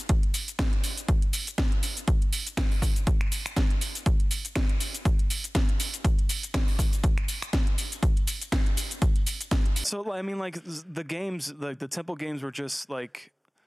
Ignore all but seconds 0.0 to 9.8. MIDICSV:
0, 0, Header, 1, 2, 480
1, 0, Start_track
1, 0, Tempo, 495868
1, 91, Time_signature, 4, 2, 24, 8
1, 9525, End_track
2, 0, Start_track
2, 0, Title_t, "Drums"
2, 89, Note_on_c, 9, 42, 91
2, 90, Note_on_c, 9, 36, 122
2, 92, Note_on_c, 9, 82, 32
2, 186, Note_off_c, 9, 42, 0
2, 187, Note_off_c, 9, 36, 0
2, 189, Note_off_c, 9, 82, 0
2, 224, Note_on_c, 9, 54, 46
2, 225, Note_on_c, 9, 42, 36
2, 321, Note_off_c, 9, 42, 0
2, 321, Note_off_c, 9, 54, 0
2, 329, Note_on_c, 9, 46, 108
2, 332, Note_on_c, 9, 82, 73
2, 426, Note_off_c, 9, 46, 0
2, 429, Note_off_c, 9, 82, 0
2, 463, Note_on_c, 9, 54, 81
2, 465, Note_on_c, 9, 42, 37
2, 468, Note_on_c, 9, 82, 43
2, 560, Note_off_c, 9, 54, 0
2, 562, Note_off_c, 9, 42, 0
2, 565, Note_off_c, 9, 82, 0
2, 570, Note_on_c, 9, 26, 84
2, 570, Note_on_c, 9, 36, 120
2, 570, Note_on_c, 9, 42, 89
2, 572, Note_on_c, 9, 38, 123
2, 573, Note_on_c, 9, 82, 33
2, 666, Note_off_c, 9, 26, 0
2, 666, Note_off_c, 9, 42, 0
2, 667, Note_off_c, 9, 36, 0
2, 669, Note_off_c, 9, 38, 0
2, 669, Note_off_c, 9, 82, 0
2, 706, Note_on_c, 9, 42, 37
2, 803, Note_off_c, 9, 42, 0
2, 810, Note_on_c, 9, 46, 106
2, 813, Note_on_c, 9, 82, 69
2, 906, Note_off_c, 9, 46, 0
2, 909, Note_off_c, 9, 82, 0
2, 943, Note_on_c, 9, 42, 38
2, 944, Note_on_c, 9, 54, 82
2, 946, Note_on_c, 9, 82, 43
2, 1040, Note_off_c, 9, 42, 0
2, 1041, Note_off_c, 9, 54, 0
2, 1043, Note_off_c, 9, 82, 0
2, 1050, Note_on_c, 9, 36, 118
2, 1050, Note_on_c, 9, 42, 91
2, 1053, Note_on_c, 9, 82, 31
2, 1147, Note_off_c, 9, 36, 0
2, 1147, Note_off_c, 9, 42, 0
2, 1150, Note_off_c, 9, 82, 0
2, 1184, Note_on_c, 9, 42, 36
2, 1192, Note_on_c, 9, 54, 41
2, 1281, Note_off_c, 9, 42, 0
2, 1289, Note_off_c, 9, 54, 0
2, 1289, Note_on_c, 9, 46, 110
2, 1292, Note_on_c, 9, 82, 73
2, 1386, Note_off_c, 9, 46, 0
2, 1389, Note_off_c, 9, 82, 0
2, 1425, Note_on_c, 9, 42, 40
2, 1426, Note_on_c, 9, 54, 80
2, 1428, Note_on_c, 9, 82, 40
2, 1522, Note_off_c, 9, 42, 0
2, 1523, Note_off_c, 9, 54, 0
2, 1525, Note_off_c, 9, 82, 0
2, 1530, Note_on_c, 9, 36, 119
2, 1530, Note_on_c, 9, 42, 81
2, 1532, Note_on_c, 9, 38, 119
2, 1533, Note_on_c, 9, 82, 28
2, 1626, Note_off_c, 9, 36, 0
2, 1626, Note_off_c, 9, 42, 0
2, 1629, Note_off_c, 9, 38, 0
2, 1629, Note_off_c, 9, 82, 0
2, 1665, Note_on_c, 9, 42, 36
2, 1762, Note_off_c, 9, 42, 0
2, 1770, Note_on_c, 9, 46, 102
2, 1773, Note_on_c, 9, 82, 73
2, 1866, Note_off_c, 9, 46, 0
2, 1869, Note_off_c, 9, 82, 0
2, 1900, Note_on_c, 9, 54, 81
2, 1905, Note_on_c, 9, 42, 38
2, 1908, Note_on_c, 9, 82, 43
2, 1997, Note_off_c, 9, 54, 0
2, 2002, Note_off_c, 9, 42, 0
2, 2005, Note_off_c, 9, 82, 0
2, 2009, Note_on_c, 9, 42, 89
2, 2010, Note_on_c, 9, 36, 122
2, 2012, Note_on_c, 9, 82, 33
2, 2106, Note_off_c, 9, 42, 0
2, 2107, Note_off_c, 9, 36, 0
2, 2109, Note_off_c, 9, 82, 0
2, 2147, Note_on_c, 9, 42, 37
2, 2147, Note_on_c, 9, 54, 43
2, 2243, Note_off_c, 9, 54, 0
2, 2244, Note_off_c, 9, 42, 0
2, 2251, Note_on_c, 9, 46, 111
2, 2255, Note_on_c, 9, 82, 77
2, 2348, Note_off_c, 9, 46, 0
2, 2351, Note_off_c, 9, 82, 0
2, 2383, Note_on_c, 9, 54, 86
2, 2387, Note_on_c, 9, 42, 36
2, 2390, Note_on_c, 9, 82, 40
2, 2480, Note_off_c, 9, 54, 0
2, 2483, Note_off_c, 9, 42, 0
2, 2487, Note_off_c, 9, 82, 0
2, 2490, Note_on_c, 9, 36, 118
2, 2493, Note_on_c, 9, 26, 91
2, 2493, Note_on_c, 9, 42, 90
2, 2495, Note_on_c, 9, 38, 120
2, 2496, Note_on_c, 9, 82, 33
2, 2587, Note_off_c, 9, 36, 0
2, 2589, Note_off_c, 9, 26, 0
2, 2589, Note_off_c, 9, 42, 0
2, 2592, Note_off_c, 9, 38, 0
2, 2592, Note_off_c, 9, 82, 0
2, 2628, Note_on_c, 9, 46, 63
2, 2724, Note_off_c, 9, 46, 0
2, 2730, Note_on_c, 9, 36, 64
2, 2734, Note_on_c, 9, 46, 99
2, 2737, Note_on_c, 9, 82, 73
2, 2827, Note_off_c, 9, 36, 0
2, 2830, Note_off_c, 9, 46, 0
2, 2833, Note_off_c, 9, 82, 0
2, 2866, Note_on_c, 9, 42, 37
2, 2866, Note_on_c, 9, 54, 92
2, 2869, Note_on_c, 9, 82, 43
2, 2963, Note_off_c, 9, 42, 0
2, 2963, Note_off_c, 9, 54, 0
2, 2966, Note_off_c, 9, 82, 0
2, 2971, Note_on_c, 9, 36, 115
2, 2971, Note_on_c, 9, 42, 88
2, 2974, Note_on_c, 9, 82, 32
2, 3068, Note_off_c, 9, 36, 0
2, 3068, Note_off_c, 9, 42, 0
2, 3071, Note_off_c, 9, 82, 0
2, 3106, Note_on_c, 9, 26, 82
2, 3106, Note_on_c, 9, 42, 35
2, 3203, Note_off_c, 9, 26, 0
2, 3203, Note_off_c, 9, 42, 0
2, 3212, Note_on_c, 9, 46, 103
2, 3215, Note_on_c, 9, 82, 74
2, 3309, Note_off_c, 9, 46, 0
2, 3312, Note_off_c, 9, 82, 0
2, 3347, Note_on_c, 9, 26, 83
2, 3347, Note_on_c, 9, 42, 37
2, 3347, Note_on_c, 9, 54, 70
2, 3350, Note_on_c, 9, 82, 44
2, 3444, Note_off_c, 9, 26, 0
2, 3444, Note_off_c, 9, 42, 0
2, 3444, Note_off_c, 9, 54, 0
2, 3447, Note_off_c, 9, 82, 0
2, 3451, Note_on_c, 9, 36, 121
2, 3453, Note_on_c, 9, 42, 82
2, 3455, Note_on_c, 9, 38, 109
2, 3456, Note_on_c, 9, 82, 30
2, 3548, Note_off_c, 9, 36, 0
2, 3549, Note_off_c, 9, 42, 0
2, 3552, Note_off_c, 9, 38, 0
2, 3552, Note_off_c, 9, 82, 0
2, 3583, Note_on_c, 9, 54, 46
2, 3587, Note_on_c, 9, 42, 35
2, 3680, Note_off_c, 9, 54, 0
2, 3683, Note_off_c, 9, 42, 0
2, 3691, Note_on_c, 9, 46, 100
2, 3694, Note_on_c, 9, 82, 74
2, 3788, Note_off_c, 9, 46, 0
2, 3791, Note_off_c, 9, 82, 0
2, 3826, Note_on_c, 9, 42, 37
2, 3827, Note_on_c, 9, 54, 81
2, 3829, Note_on_c, 9, 82, 43
2, 3923, Note_off_c, 9, 42, 0
2, 3924, Note_off_c, 9, 54, 0
2, 3926, Note_off_c, 9, 82, 0
2, 3931, Note_on_c, 9, 36, 122
2, 3931, Note_on_c, 9, 42, 93
2, 3934, Note_on_c, 9, 82, 34
2, 4028, Note_off_c, 9, 36, 0
2, 4028, Note_off_c, 9, 42, 0
2, 4031, Note_off_c, 9, 82, 0
2, 4064, Note_on_c, 9, 42, 37
2, 4064, Note_on_c, 9, 54, 40
2, 4160, Note_off_c, 9, 54, 0
2, 4161, Note_off_c, 9, 42, 0
2, 4170, Note_on_c, 9, 46, 107
2, 4173, Note_on_c, 9, 82, 75
2, 4267, Note_off_c, 9, 46, 0
2, 4270, Note_off_c, 9, 82, 0
2, 4305, Note_on_c, 9, 42, 36
2, 4308, Note_on_c, 9, 54, 85
2, 4308, Note_on_c, 9, 82, 44
2, 4402, Note_off_c, 9, 42, 0
2, 4405, Note_off_c, 9, 54, 0
2, 4405, Note_off_c, 9, 82, 0
2, 4409, Note_on_c, 9, 26, 91
2, 4409, Note_on_c, 9, 42, 91
2, 4412, Note_on_c, 9, 36, 111
2, 4412, Note_on_c, 9, 38, 118
2, 4412, Note_on_c, 9, 82, 33
2, 4506, Note_off_c, 9, 26, 0
2, 4506, Note_off_c, 9, 42, 0
2, 4508, Note_off_c, 9, 36, 0
2, 4509, Note_off_c, 9, 38, 0
2, 4509, Note_off_c, 9, 82, 0
2, 4544, Note_on_c, 9, 42, 37
2, 4550, Note_on_c, 9, 54, 37
2, 4641, Note_off_c, 9, 42, 0
2, 4647, Note_off_c, 9, 54, 0
2, 4650, Note_on_c, 9, 46, 98
2, 4653, Note_on_c, 9, 82, 73
2, 4747, Note_off_c, 9, 46, 0
2, 4750, Note_off_c, 9, 82, 0
2, 4786, Note_on_c, 9, 42, 37
2, 4789, Note_on_c, 9, 54, 87
2, 4789, Note_on_c, 9, 82, 44
2, 4883, Note_off_c, 9, 42, 0
2, 4886, Note_off_c, 9, 54, 0
2, 4886, Note_off_c, 9, 82, 0
2, 4892, Note_on_c, 9, 36, 114
2, 4894, Note_on_c, 9, 42, 83
2, 4897, Note_on_c, 9, 82, 33
2, 4988, Note_off_c, 9, 36, 0
2, 4990, Note_off_c, 9, 42, 0
2, 4993, Note_off_c, 9, 82, 0
2, 5022, Note_on_c, 9, 54, 41
2, 5027, Note_on_c, 9, 42, 36
2, 5119, Note_off_c, 9, 54, 0
2, 5123, Note_off_c, 9, 42, 0
2, 5133, Note_on_c, 9, 46, 105
2, 5136, Note_on_c, 9, 82, 78
2, 5230, Note_off_c, 9, 46, 0
2, 5233, Note_off_c, 9, 82, 0
2, 5256, Note_on_c, 9, 54, 76
2, 5267, Note_on_c, 9, 42, 36
2, 5270, Note_on_c, 9, 82, 43
2, 5353, Note_off_c, 9, 54, 0
2, 5364, Note_off_c, 9, 42, 0
2, 5367, Note_off_c, 9, 82, 0
2, 5372, Note_on_c, 9, 36, 109
2, 5372, Note_on_c, 9, 42, 84
2, 5375, Note_on_c, 9, 38, 104
2, 5375, Note_on_c, 9, 82, 32
2, 5468, Note_off_c, 9, 36, 0
2, 5469, Note_off_c, 9, 42, 0
2, 5472, Note_off_c, 9, 38, 0
2, 5472, Note_off_c, 9, 82, 0
2, 5507, Note_on_c, 9, 42, 36
2, 5510, Note_on_c, 9, 54, 41
2, 5604, Note_off_c, 9, 42, 0
2, 5606, Note_off_c, 9, 54, 0
2, 5612, Note_on_c, 9, 46, 108
2, 5615, Note_on_c, 9, 82, 75
2, 5709, Note_off_c, 9, 46, 0
2, 5712, Note_off_c, 9, 82, 0
2, 5741, Note_on_c, 9, 54, 86
2, 5747, Note_on_c, 9, 42, 37
2, 5750, Note_on_c, 9, 82, 46
2, 5837, Note_off_c, 9, 54, 0
2, 5844, Note_off_c, 9, 42, 0
2, 5847, Note_off_c, 9, 82, 0
2, 5852, Note_on_c, 9, 36, 112
2, 5854, Note_on_c, 9, 42, 97
2, 5857, Note_on_c, 9, 82, 35
2, 5948, Note_off_c, 9, 36, 0
2, 5951, Note_off_c, 9, 42, 0
2, 5954, Note_off_c, 9, 82, 0
2, 5980, Note_on_c, 9, 54, 40
2, 5988, Note_on_c, 9, 42, 39
2, 6077, Note_off_c, 9, 54, 0
2, 6085, Note_off_c, 9, 42, 0
2, 6092, Note_on_c, 9, 46, 105
2, 6095, Note_on_c, 9, 82, 83
2, 6189, Note_off_c, 9, 46, 0
2, 6192, Note_off_c, 9, 82, 0
2, 6224, Note_on_c, 9, 54, 87
2, 6227, Note_on_c, 9, 42, 39
2, 6230, Note_on_c, 9, 82, 45
2, 6321, Note_off_c, 9, 54, 0
2, 6324, Note_off_c, 9, 42, 0
2, 6327, Note_off_c, 9, 82, 0
2, 6331, Note_on_c, 9, 36, 113
2, 6333, Note_on_c, 9, 26, 89
2, 6333, Note_on_c, 9, 42, 91
2, 6335, Note_on_c, 9, 38, 113
2, 6336, Note_on_c, 9, 82, 36
2, 6428, Note_off_c, 9, 36, 0
2, 6430, Note_off_c, 9, 26, 0
2, 6430, Note_off_c, 9, 42, 0
2, 6432, Note_off_c, 9, 38, 0
2, 6433, Note_off_c, 9, 82, 0
2, 6467, Note_on_c, 9, 46, 58
2, 6470, Note_on_c, 9, 54, 36
2, 6563, Note_off_c, 9, 46, 0
2, 6566, Note_off_c, 9, 54, 0
2, 6571, Note_on_c, 9, 36, 59
2, 6572, Note_on_c, 9, 46, 95
2, 6575, Note_on_c, 9, 82, 80
2, 6668, Note_off_c, 9, 36, 0
2, 6669, Note_off_c, 9, 46, 0
2, 6672, Note_off_c, 9, 82, 0
2, 6706, Note_on_c, 9, 54, 80
2, 6707, Note_on_c, 9, 42, 40
2, 6710, Note_on_c, 9, 82, 47
2, 6803, Note_off_c, 9, 54, 0
2, 6804, Note_off_c, 9, 42, 0
2, 6807, Note_off_c, 9, 82, 0
2, 6811, Note_on_c, 9, 36, 112
2, 6812, Note_on_c, 9, 42, 89
2, 6815, Note_on_c, 9, 82, 35
2, 6908, Note_off_c, 9, 36, 0
2, 6909, Note_off_c, 9, 42, 0
2, 6912, Note_off_c, 9, 82, 0
2, 6946, Note_on_c, 9, 26, 78
2, 6946, Note_on_c, 9, 42, 38
2, 6950, Note_on_c, 9, 54, 39
2, 7043, Note_off_c, 9, 26, 0
2, 7043, Note_off_c, 9, 42, 0
2, 7047, Note_off_c, 9, 54, 0
2, 7051, Note_on_c, 9, 46, 99
2, 7054, Note_on_c, 9, 82, 80
2, 7148, Note_off_c, 9, 46, 0
2, 7151, Note_off_c, 9, 82, 0
2, 7178, Note_on_c, 9, 54, 69
2, 7186, Note_on_c, 9, 26, 80
2, 7186, Note_on_c, 9, 42, 40
2, 7189, Note_on_c, 9, 82, 45
2, 7275, Note_off_c, 9, 54, 0
2, 7283, Note_off_c, 9, 26, 0
2, 7283, Note_off_c, 9, 42, 0
2, 7286, Note_off_c, 9, 82, 0
2, 7290, Note_on_c, 9, 36, 109
2, 7290, Note_on_c, 9, 42, 86
2, 7293, Note_on_c, 9, 38, 105
2, 7293, Note_on_c, 9, 82, 32
2, 7296, Note_on_c, 9, 54, 64
2, 7387, Note_off_c, 9, 36, 0
2, 7387, Note_off_c, 9, 42, 0
2, 7389, Note_off_c, 9, 38, 0
2, 7390, Note_off_c, 9, 82, 0
2, 7393, Note_off_c, 9, 54, 0
2, 7421, Note_on_c, 9, 54, 39
2, 7425, Note_on_c, 9, 42, 37
2, 7517, Note_off_c, 9, 54, 0
2, 7522, Note_off_c, 9, 42, 0
2, 7532, Note_on_c, 9, 46, 99
2, 7535, Note_on_c, 9, 82, 81
2, 7629, Note_off_c, 9, 46, 0
2, 7632, Note_off_c, 9, 82, 0
2, 7667, Note_on_c, 9, 42, 39
2, 7670, Note_on_c, 9, 54, 73
2, 7670, Note_on_c, 9, 82, 46
2, 7764, Note_off_c, 9, 42, 0
2, 7767, Note_off_c, 9, 54, 0
2, 7767, Note_off_c, 9, 82, 0
2, 7769, Note_on_c, 9, 36, 109
2, 7772, Note_on_c, 9, 42, 100
2, 7775, Note_on_c, 9, 82, 37
2, 7866, Note_off_c, 9, 36, 0
2, 7869, Note_off_c, 9, 42, 0
2, 7872, Note_off_c, 9, 82, 0
2, 7902, Note_on_c, 9, 54, 37
2, 7907, Note_on_c, 9, 42, 39
2, 7998, Note_off_c, 9, 54, 0
2, 8004, Note_off_c, 9, 42, 0
2, 8009, Note_on_c, 9, 46, 101
2, 8012, Note_on_c, 9, 82, 80
2, 8106, Note_off_c, 9, 46, 0
2, 8109, Note_off_c, 9, 82, 0
2, 8146, Note_on_c, 9, 42, 40
2, 8147, Note_on_c, 9, 54, 79
2, 8149, Note_on_c, 9, 82, 47
2, 8243, Note_off_c, 9, 42, 0
2, 8244, Note_off_c, 9, 54, 0
2, 8246, Note_off_c, 9, 82, 0
2, 8249, Note_on_c, 9, 36, 109
2, 8251, Note_on_c, 9, 26, 86
2, 8251, Note_on_c, 9, 42, 102
2, 8254, Note_on_c, 9, 38, 119
2, 8254, Note_on_c, 9, 82, 38
2, 8346, Note_off_c, 9, 36, 0
2, 8348, Note_off_c, 9, 26, 0
2, 8348, Note_off_c, 9, 42, 0
2, 8351, Note_off_c, 9, 38, 0
2, 8351, Note_off_c, 9, 82, 0
2, 8386, Note_on_c, 9, 42, 39
2, 8388, Note_on_c, 9, 54, 39
2, 8483, Note_off_c, 9, 42, 0
2, 8485, Note_off_c, 9, 54, 0
2, 8492, Note_on_c, 9, 46, 98
2, 8495, Note_on_c, 9, 82, 81
2, 8588, Note_off_c, 9, 46, 0
2, 8591, Note_off_c, 9, 82, 0
2, 8619, Note_on_c, 9, 54, 74
2, 8625, Note_on_c, 9, 42, 38
2, 8628, Note_on_c, 9, 82, 47
2, 8716, Note_off_c, 9, 54, 0
2, 8722, Note_off_c, 9, 42, 0
2, 8725, Note_off_c, 9, 82, 0
2, 8729, Note_on_c, 9, 36, 108
2, 8730, Note_on_c, 9, 42, 93
2, 8731, Note_on_c, 9, 54, 68
2, 8733, Note_on_c, 9, 82, 36
2, 8826, Note_off_c, 9, 36, 0
2, 8827, Note_off_c, 9, 42, 0
2, 8828, Note_off_c, 9, 54, 0
2, 8830, Note_off_c, 9, 82, 0
2, 8864, Note_on_c, 9, 42, 40
2, 8865, Note_on_c, 9, 54, 41
2, 8960, Note_off_c, 9, 42, 0
2, 8962, Note_off_c, 9, 54, 0
2, 8969, Note_on_c, 9, 46, 101
2, 8972, Note_on_c, 9, 82, 82
2, 9066, Note_off_c, 9, 46, 0
2, 9069, Note_off_c, 9, 82, 0
2, 9105, Note_on_c, 9, 42, 41
2, 9108, Note_on_c, 9, 82, 47
2, 9110, Note_on_c, 9, 54, 70
2, 9202, Note_off_c, 9, 42, 0
2, 9205, Note_off_c, 9, 82, 0
2, 9207, Note_off_c, 9, 54, 0
2, 9208, Note_on_c, 9, 42, 91
2, 9209, Note_on_c, 9, 36, 111
2, 9211, Note_on_c, 9, 38, 106
2, 9211, Note_on_c, 9, 82, 34
2, 9215, Note_on_c, 9, 54, 67
2, 9305, Note_off_c, 9, 42, 0
2, 9306, Note_off_c, 9, 36, 0
2, 9308, Note_off_c, 9, 38, 0
2, 9308, Note_off_c, 9, 82, 0
2, 9311, Note_off_c, 9, 54, 0
2, 9346, Note_on_c, 9, 42, 38
2, 9347, Note_on_c, 9, 54, 35
2, 9443, Note_off_c, 9, 42, 0
2, 9444, Note_off_c, 9, 54, 0
2, 9448, Note_on_c, 9, 46, 100
2, 9451, Note_on_c, 9, 82, 83
2, 9525, Note_off_c, 9, 46, 0
2, 9525, Note_off_c, 9, 82, 0
2, 9525, End_track
0, 0, End_of_file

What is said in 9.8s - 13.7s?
So I mean, like the games, like the temple games, were just like,